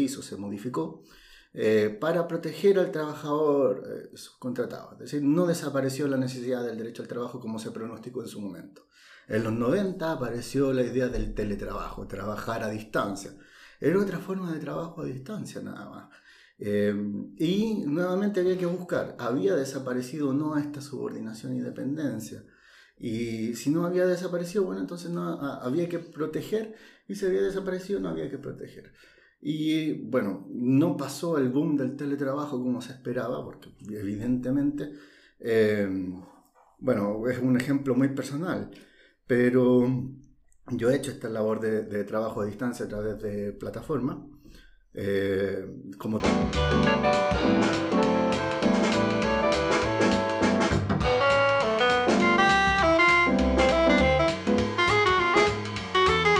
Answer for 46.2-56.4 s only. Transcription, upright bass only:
46.24 46.53 E2 medium
46.53 46.82 D2 medium
46.83 47.11 C#2 medium
47.12 47.30 B1 medium
47.31 muted upright bass stroke soft
47.42 47.71 A1 medium
47.72 47.90 G1 medium
47.91 muted upright bass stroke soft
48.02 48.31 F#1 medium
48.32 48.49 F#1 medium
48.51 muted upright bass stroke soft
48.63 48.91 G1 medium
48.92 49.21 A1 medium
49.22 49.33 B1 medium
49.31 49.41 G1 medium
49.42 49.51 E1 medium
49.52 49.69 D2 medium
49.71 muted upright bass stroke soft
49.82 50.10 A2 medium
50.11 50.40 G2 medium
50.40 50.69 F#2 medium
50.70 50.99 G2 medium
51.01 51.29 A2 medium
51.30 51.59 A1 medium
51.60 51.89 B1 medium
51.89 52.18 F#1 medium
52.19 52.47 G1 medium
52.48 52.77 B1 medium
52.78 52.95 D2 medium
53.07 53.37 C#2 medium
53.37 53.67 C2 medium
53.67 53.96 B1 medium
53.97 54.26 D2 medium
54.27 54.56 F#2 medium
54.57 54.86 G#2 medium
54.87 54.97 A2 medium
54.97 55.07 G#2 medium
55.08 55.16 F2 medium
55.17 55.46 B2 medium
55.47 55.75 G#2 medium
55.76 56.05 F#2 medium
56.06 56.34 E2 medium
56.35 56.39 C#2 medium

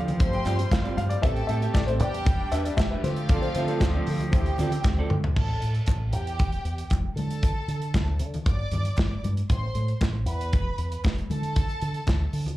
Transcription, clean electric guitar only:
0.07 muted clean electric guitar stroke soft
0.20 muted clean electric guitar stroke soft
0.32 muted clean electric guitar stroke soft
0.45 0.61 C4 medium
0.45 0.58 F4 medium
0.45 0.58 G4 loud
0.45 0.57 D5 loud
0.59 muted clean electric guitar stroke soft
0.71 muted clean electric guitar stroke soft
0.84 0.97 C4 medium
0.84 0.98 F4 medium
0.84 0.98 G4 medium
0.84 0.98 D5 medium
0.98 muted clean electric guitar stroke soft
1.12 muted clean electric guitar stroke soft
1.24 1.40 C4 medium
1.24 1.40 G4 medium
1.24 1.40 A4 medium
1.24 1.40 E5 medium
1.49 1.62 C4 medium
1.49 1.62 G4 medium
1.49 1.62 A4 medium
1.49 1.62 G5 medium
1.63 1.75 C4 medium
1.63 1.75 G4 medium
1.63 1.75 A4 medium
1.63 1.75 E5 medium
1.76 muted clean electric guitar stroke soft
1.89 2.01 C4 medium
1.89 2.00 G4 medium
1.89 2.02 A4 medium
1.89 2.01 E5 medium
2.01 muted clean electric guitar stroke soft
2.15 muted clean electric guitar stroke soft
2.28 muted clean electric guitar stroke soft
2.40 muted clean electric guitar stroke soft
2.54 2.69 D4 medium
2.54 2.66 G4 medium
2.54 2.65 B4 medium
2.54 2.65 E5 medium
2.66 muted clean electric guitar stroke soft
2.79 muted clean electric guitar stroke soft
2.92 3.04 D4 medium
2.92 3.04 G4 medium
2.92 3.04 B4 medium
2.92 3.05 E5 medium
3.04 muted clean electric guitar stroke soft
3.18 muted clean electric guitar stroke soft
3.31 3.46 C4 medium
3.31 3.46 F4 medium
3.31 3.47 A4 medium
3.31 3.47 D5 medium
3.57 3.69 C4 medium
3.57 3.69 F4 medium
3.57 3.69 A4 medium
3.57 3.69 E5 medium
3.69 3.81 C4 medium
3.69 3.82 F4 medium
3.69 3.82 A4 medium
3.69 3.81 D5 medium
3.95 4.08 C4 medium
3.95 4.08 F4 medium
3.95 4.08 A4 medium
3.95 4.09 D5 medium
4.09 muted clean electric guitar stroke soft
4.22 muted clean electric guitar stroke soft
4.34 muted clean electric guitar stroke soft
4.47 muted clean electric guitar stroke medium
4.59 4.75 C4 medium
4.59 4.73 F4 medium
4.59 4.73 A4 medium
4.59 4.72 D5 medium
4.73 muted clean electric guitar stroke soft
4.86 muted clean electric guitar stroke soft
4.99 5.10 C4 medium
4.99 5.11 F4 medium
4.99 5.11 A4 medium
4.99 5.11 D5 medium
5.12 muted clean electric guitar stroke soft
5.24 muted clean electric guitar stroke medium

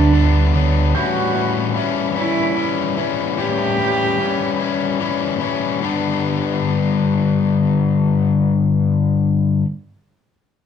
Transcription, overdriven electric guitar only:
0.00 0.12 D3 medium
0.00 0.13 G3 medium
0.00 0.13 B3 medium
0.00 0.13 D4 medium
0.13 0.92 D3 medium
0.13 0.55 G3 medium
0.13 0.53 B3 medium
0.13 0.52 D4 medium
0.53 0.95 G3 medium
0.53 0.92 B3 medium
0.53 0.92 D4 medium
0.94 1.79 A2 loud
0.94 1.75 E3 loud
0.94 1.36 G3 loud
0.94 1.35 C#4 loud
0.94 1.34 E4 loud
1.34 1.76 G3 medium
1.34 1.76 C#4 medium
1.34 1.77 E4 medium
1.75 2.55 E3 medium
1.75 2.17 G3 medium
1.75 2.16 C#4 loud
1.75 2.15 E4 loud
2.16 2.56 G3 medium
2.16 2.56 C#4 medium
2.16 2.56 E4 medium
2.56 3.37 E3 medium
2.56 2.98 G3 medium
2.56 2.97 C#4 medium
2.56 2.96 E4 medium
2.97 3.37 G3 medium
2.97 3.38 C#4 medium
2.97 3.38 E4 medium
3.37 4.19 A2 loud
3.37 4.17 E3 loud
3.37 3.79 G3 loud
3.37 3.78 C#4 loud
3.37 3.77 E4 loud
3.78 4.18 G3 medium
3.78 4.19 C#4 medium
3.78 4.19 E4 medium
4.19 4.99 E3 medium
4.19 4.60 G3 medium
4.19 4.59 C#4 medium
4.19 4.58 E4 medium
4.59 4.99 G3 medium
4.59 5.00 C#4 medium
4.59 5.00 E4 medium
5.00 5.79 E3 medium
5.00 5.41 G3 medium
5.00 5.40 C#4 medium
5.00 5.39 E4 medium
5.40 5.80 G3 medium
5.40 5.79 C#4 medium
5.40 5.79 E4 medium
5.81 9.62 G2 loud
5.81 9.63 D3 loud
5.81 9.64 G3 loud
5.81 9.65 B3 loud
5.81 9.66 D4 loud

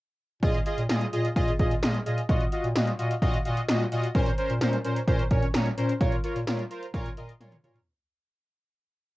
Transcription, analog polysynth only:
0.43 0.58 F4 loud
0.43 0.58 G#4 loud
0.43 0.58 D#5 loud
0.66 0.82 F4 medium
0.66 0.82 G#4 medium
0.66 0.82 D#5 medium
0.89 1.05 F4 medium
0.89 1.05 G#4 medium
0.89 1.05 D#5 medium
1.13 1.28 F4 medium
1.13 1.28 G#4 medium
1.13 1.28 D#5 medium
1.36 1.51 F4 loud
1.36 1.51 G#4 loud
1.36 1.51 D#5 loud
1.59 1.75 F4 medium
1.59 1.75 G#4 medium
1.59 1.75 D#5 medium
1.82 1.98 F4 medium
1.82 1.98 G#4 medium
1.82 1.98 D#5 loud
2.06 2.21 F4 medium
2.06 2.21 G#4 medium
2.06 2.21 D#5 loud
2.29 2.44 F4 loud
2.29 2.44 F#4 loud
2.29 2.44 D#5 loud
2.52 2.68 F4 medium
2.52 2.68 F#4 medium
2.52 2.68 D#5 medium
2.75 2.91 F4 medium
2.75 2.91 F#4 medium
2.75 2.91 D#5 medium
2.99 3.14 F4 medium
2.99 3.14 F#4 medium
2.99 3.14 D#5 loud
3.22 3.38 F4 loud
3.22 3.37 F#4 loud
3.22 3.38 D#5 loud
3.45 3.61 F4 medium
3.45 3.61 F#4 medium
3.45 3.61 D#5 loud
3.68 3.84 F4 medium
3.68 3.84 F#4 medium
3.68 3.84 D#5 medium
3.92 4.07 F4 medium
3.92 4.07 F#4 medium
3.92 4.07 D#5 loud
4.15 4.30 C#4 loud
4.15 4.30 A#4 loud
4.15 4.30 C5 loud
4.38 4.54 C#4 medium
4.38 4.54 A#4 medium
4.38 4.54 C5 loud
4.61 4.77 C#4 medium
4.61 4.77 A#4 medium
4.61 4.77 C5 medium
4.85 5.00 C#4 medium
4.85 5.00 A#4 medium
4.85 5.00 C5 medium
5.08 5.23 C#4 loud
5.08 5.24 A#4 loud
5.08 5.23 C5 loud
5.31 5.47 C#4 medium
5.31 5.47 A#4 medium
5.31 5.47 C#5 medium
5.54 5.70 C#4 medium
5.54 5.70 A#4 medium
5.54 5.70 C#5 loud
5.78 5.93 C#4 medium
5.78 5.93 A#4 medium
5.78 5.93 C5 loud
6.01 6.16 F4 loud
6.01 6.16 A#4 loud
6.01 6.16 C#5 loud
6.24 6.40 F4 medium
6.24 6.40 A#4 medium
6.24 6.40 C#5 medium
6.47 6.63 F4 medium
6.47 6.63 A#4 medium
6.47 6.63 C#5 medium
6.71 6.86 F4 medium
6.71 6.86 A#4 medium
6.71 6.86 C5 medium
6.94 7.10 F4 loud
6.94 7.10 A#4 loud
6.94 7.10 C#5 loud
7.17 7.33 F4 medium
7.17 7.33 A#4 medium
7.17 7.33 D#5 medium
7.40 7.56 F4 medium
7.40 7.56 A#4 medium
7.40 7.56 C#5 loud
7.64 7.79 F4 medium
7.64 7.79 A#4 medium
7.64 7.79 C#5 loud

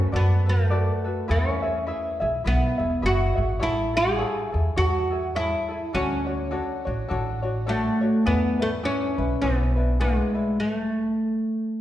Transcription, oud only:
0.00 0.16 C#4 medium
0.16 0.49 B3 medium
0.49 1.31 A3 medium
1.31 2.18 C#4 medium
2.47 3.06 B3 medium
3.06 3.62 F#4 medium
3.63 3.94 E4 medium
3.97 4.77 G#4 medium
4.78 5.36 F#4 medium
5.36 5.94 E4 medium
5.95 7.73 C#4 medium
7.69 8.26 A3 medium
8.27 8.61 B3 medium
8.62 8.68 A3 medium
8.85 9.44 C#4 medium
9.42 9.96 B3 medium
10.01 10.59 G#3 medium
10.60 11.80 A3 medium

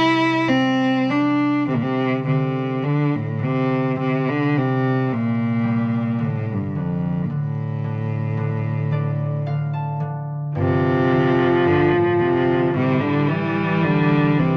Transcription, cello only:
0.00 0.50 E4 loud
0.48 1.11 C4 medium
1.10 1.67 D4 medium
1.67 1.76 C3 medium
1.75 1.84 A#2 medium
1.83 2.25 C3 medium
2.26 2.86 C3 medium
2.84 3.17 D3 medium
3.15 3.45 A2 medium
3.43 3.98 C3 medium
3.99 4.30 C3 medium
4.29 4.59 D3 medium
4.58 5.14 C3 medium
5.13 6.26 A#2 medium
6.25 6.54 A2 medium
6.52 6.80 G2 medium
6.78 7.27 F2 medium
7.25 7.33 A#2 soft
7.32 10.02 A2 medium
10.59 11.68 C3 medium
11.67 11.94 D3 medium
11.93 12.23 A2 medium
12.21 12.74 C3 medium
12.74 13.02 C3 medium
13.01 13.30 D3 medium
13.28 13.85 E3 medium
13.84 14.40 D3 medium
14.38 14.56 C3 medium

